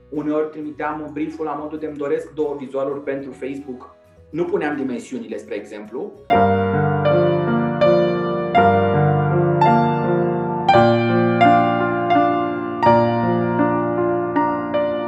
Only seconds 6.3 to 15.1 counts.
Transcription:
<<
  \new Staff \with { instrumentName = "Grand piano" } { \time 3/4 \key g \minor \tempo 4 = 82 << { f''4 d''4 d''4 | f''4. a''4. | g''4 f''4 f''4 | bes''4. r8 bes''8 d''8 | } \\ { bes'4. r4. | bes'4. f''4. | d''4. r4. | d''4. r4. | } >> }
  \new Staff \with { instrumentName = "Grand piano" } { \clef bass \time 3/4 \key g \minor g,8 d8 f8 bes8 f4 | g,8 d8 f8 bes8 f4 | bes,8 f8 d'8 f'8 d'4 | bes,8 f8 d'8 f'8 d'4 | }
>>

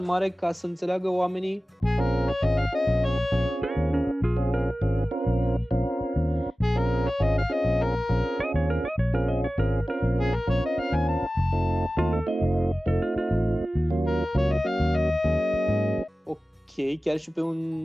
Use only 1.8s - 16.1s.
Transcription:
<<
  \new Staff \with { instrumentName = "Harmonica" } { \time 4/4 \key bes \minor \tempo 4 = 101 aes'16 bes'8 des''16 ees''16 f''16 ees''8 des''4 r4 | r1 | aes'16 bes'8 des''16 ees''16 f''16 ees''8 bes'4 r4 | r2 aes'16 bes'16 des''16 ees''16 f''16 aes''16 a''8~ |
a''4. r2 r8 | r8 bes'8 des''16 ees''16 f''8 ees''2 | }
  \new Staff \with { instrumentName = "Electric slide guitar" } { \time 4/4 \key bes \minor r2. <bes' des''>8 <des' bes'>8 | <f' aes'>8 bes'2 r4. | r2. ees''16 des''16 bes'16 ees''16 | des''16 bes'16 ees''16 des''16 bes'8 bes'8 r2 |
r4 f'16 a'16 ees''4 a'16 f'16 f'4~ | f'16 r2. r8. | }
  \new Staff \with { instrumentName = "Tonewheel organ" } { \time 4/4 \key bes \minor r16 <c' des' f' aes'>8 r16 <c' des' f' aes'>8 <c' des' f' aes'>8. r16 <c' des' f' aes'>4~ <c' des' f' aes'>16 r16 | r16 <c' des' f' aes'>8 r16 <c' des' f' aes'>8 <c' des' f' bes'>8. r16 <c' des' f' bes'>4~ <c' des' f' bes'>16 r16 | r16 <c' des' f' aes'>8 r16 <c' des' f' aes'>8 <c' des' f' aes'>8. r16 <c' des' f' aes'>4~ <c' des' f' aes'>16 r16 | r16 <c' des' f' aes'>8 r16 <c' des' f' aes'>8 <c' des' f' bes'>8. r16 <c' des' f' bes'>4~ <c' des' f' bes'>16 r16 |
r16 <a c' ees' f'>8 r16 <a c' ees' f'>8 <a c' ees' f'>8. r16 <a c' ees' f'>4~ <a c' ees' f'>16 r16 | r16 <ges bes des' f'>8 r16 <ges bes des' f'>8 <ges bes des' ges'>8. r16 <ges bes des' aes'>4~ <ges bes des' aes'>16 r16 | }
  \new Staff \with { instrumentName = "Fingered electric bass" } { \clef bass \time 4/4 \key bes \minor bes,,4 aes,,8 r16 bes,,8. bes,,16 r8 ees,8 r16 | bes,,4 aes,,8 r16 bes,,8. bes,,16 r8 ees,8 r16 | bes,,4 aes,,8 r16 bes,,8. bes,,16 r8 ees,8 r16 | bes,,4 aes,,8 r16 bes,,8. bes,,16 r8 ees,8 r16 |
f,,4 ees,8 r16 f,,8. f,,16 r8 a,,8 r16 | ees,4 des,8 r16 ees,8. ees,16 r8 aes,8 r16 | }
>>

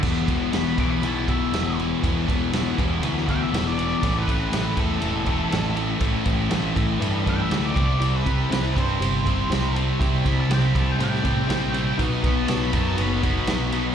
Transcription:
<<
  \new Staff \with { instrumentName = "Lead electric guitar" } { \time 4/4 \key e \minor \tempo 4 = 120 r4 b''8 d'''16 b''16 a''8 e''4 r8 | r2 r8 g''16 e''8 d''8.~ | d''16 b'4~ b'16 a'2 r8 | r2 r8 g''16 e''8 d''8.~ |
d''16 b'4~ b'16 c''2 r8 | r8 b''16 a''16 g''16 b''16 a''16 g''16 g''2 | r8 b''16 a''16 a''16 b''16 a''16 a''16 b''2 | }
  \new Staff \with { instrumentName = "Reed electric piano" } { \time 4/4 \key e \minor r1 | r1 | r1 | r1 |
<e' g' c''>4 <e' g' c''>4 <e' g' c''>4 <e' g' c''>4 | <e' g' c''>4 <e' g' c''>4 <e' g' c''>4 <e' g' c''>4 | <dis' fis' b'>4 <dis' fis' b'>4 <dis' fis' b'>4 <dis' fis' b'>4 | }
  \new Staff \with { instrumentName = "Overdriven electric guitar" } { \time 4/4 \key e \minor <e g b e'>8 <e g b e'>8 <e g b e'>8 <e g b e'>8 <e g b e'>8 <e g b e'>8 <e g b e'>8 <e g b e'>8 | <e g b e'>8 <e g b e'>8 <e g b e'>8 <e g b e'>8 <e g b e'>8 <e g b e'>8 <e g b e'>8 <e g b e'>8 | <a, e a c' e'>8 <a, e a c' e'>8 <a, e a c' e'>8 <a, e a c' e'>8 <a, e a c' e'>8 <a, e a c' e'>8 <a, e a c' e'>8 <a, e a c' e'>8 | <a, e a c' e'>8 <a, e a c' e'>8 <a, e a c' e'>8 <a, e a c' e'>8 <a, e a c' e'>8 <a, e a c' e'>8 <a, e a c' e'>8 <c g c' e'>8 |
<c g c' e'>8 <c g c' e'>8 <c g c' e'>8 <c g c' e'>8 <c g c' e'>8 <c g c' e'>8 <c g c' e'>8 <c g c' e'>8 | <c g c' e'>8 <c g c' e'>8 <c g c' e'>8 <c g c' e'>8 <c g c' e'>8 <c g c' e'>8 <c g c' e'>8 <c g c' e'>8 | <b, fis b dis'>8 <b, fis b dis'>8 <b, fis b dis'>8 <b, fis b dis'>8 <b, fis b dis'>8 <b, fis b dis'>8 <b, fis b dis'>8 <b, fis b dis'>8 | }
  \new Staff \with { instrumentName = "Overdriven electric guitar" } { \clef bass \time 4/4 \key e \minor <e, b, e>8 <e, b, e>8 <e, b, e>8 <e, b, e>8 <e, b, e>8 <e, b, e>8 <e, b, e>8 <e, b, e>8 | <e, b, e>8 <e, b, e>8 <e, b, e>8 <e, b, e>8 <e, b, e>8 <e, b, e>8 <e, b, e>8 <e, b, e>8 | <a, e a>8 <a, e a>8 <a, e a>8 <a, e a>8 <a, e a>8 <a, e a>8 <a, e a>8 <a, e a>8 | <a, e a>8 <a, e a>8 <a, e a>8 <a, e a>8 <a, e a>8 <a, e a>8 <a, e a>8 <c g c'>8 |
<c g c'>8 <c g c'>8 <c g c'>8 <c g c'>8 <c g c'>8 <c g c'>8 <c g c'>8 <c g c'>8 | <c g c'>8 <c g c'>8 <c g c'>8 <c g c'>8 <c g c'>8 <c g c'>8 <c g c'>8 <c g c'>8 | <b, fis b>8 <b, fis b>8 <b, fis b>8 <b, fis b>8 <b, fis b>8 <b, fis b>8 <b, fis b>8 <b, fis b>8 | }
  \new Staff \with { instrumentName = "Picked electric bass" } { \clef bass \time 4/4 \key e \minor e,,8 e,,8 e,,8 b,,8 b,,4 e,,4 | e,,8 e,,8 e,,8 e,,8 d,4 e,,4 | a,,8 a,,8 a,,8 e,8 e,,4 a,,4 | a,,8 a,,8 a,,8 a,,8 g,4 d,8 c,8 |
c,8 c,8 c,8 g,8 g,,4 c,4 | c,8 c,8 c,8 c,8 a,4 ais,,4 | b,,8 b,,8 b,,8 fis,8 fis,,4 b,,4 | }
  \new DrumStaff \with { instrumentName = "Drums" } \drummode { \time 4/4 <cymc bd>8 <bd cymr>8 <cymr sn>8 <bd cymr>8 cymr8 <bd cymr>8 <cymr sn>8 cymr8 | <bd cymr>8 <bd cymr>8 <cymr sn>8 <bd cymr>8 cymr16 sn16 <bd cymr>8 <cymr sn>8 cymr8 | <bd cymr>8 <bd cymr>8 <cymr sn>8 <bd cymr>8 cymr8 <bd cymr>8 <cymr sn>8 cymr8 | <bd cymr>8 <bd cymr>8 <cymr sn>8 <bd cymr>8 cymr8 <bd cymr>8 <cymr sn>8 <bd cymr>8 |
cymr8 <bd cymr>8 <cymr sn>8 <bd cymr>8 cymr8 <bd cymr>8 <cymr sn>8 cymr8 | <bd cymr>8 <bd cymr>8 <cymr sn>8 <bd cymr>8 cymr16 sn16 <bd cymr>8 <cymr sn>8 cymr8 | <bd cymr>8 <bd cymr>8 <cymr sn>8 <bd cymr>8 cymr8 <bd cymr>8 <cymr sn>8 cymr8 | }
>>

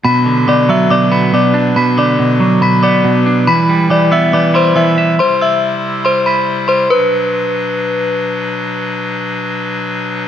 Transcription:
<<
  \new Staff \with { instrumentName = "Synth bell" } { \time 4/4 \key b \phrygian \tempo 4 = 140 <b'' b'''>4 <d'' d'''>8 <e'' e'''>8 <d'' d'''>8 <b'' b'''>8 <d'' d'''>4 | <b'' b'''>8 <d'' d'''>4. <b'' b'''>8 <d'' d'''>4. | <b'' b'''>4 <d'' d'''>8 <e'' e'''>8 <d'' d'''>8 <c'' c'''>8 <e'' e'''>4 | <c'' c'''>8 <e'' e'''>4. <c'' c'''>8 <b'' b'''>4 <c'' c'''>8 |
b'2. r4 | r1 | }
  \new Staff \with { instrumentName = "Pipe organ" } { \time 4/4 \key b \phrygian d'1~ | d'1 | e'1 | e'1 |
r1 | r1 | }
  \new Staff \with { instrumentName = "Pipe organ" } { \clef bass \time 4/4 \key b \phrygian << { <b, b'>1~ | <b, b'>1~ | <b, b'>1 | <c c''>1 |
<b, fis d' b'>1~ | <b, fis d' b'>1 | } \\ { fis1~ | fis1 | g1~ | g1 |
r1 | r1 | } >> }
  \new Staff \with { instrumentName = "Clean electric guitar" } { \clef bass \time 4/4 \key b \phrygian b,8 d8 b,8 fis8 b,8 b8 b,8 d'8 | b,8 d8 b,8 fis8 b,8 b8 b,8 d'8 | e8 g8 e8 b8 e8 e'8 e8 e''8 | r1 |
r1 | r1 | }
>>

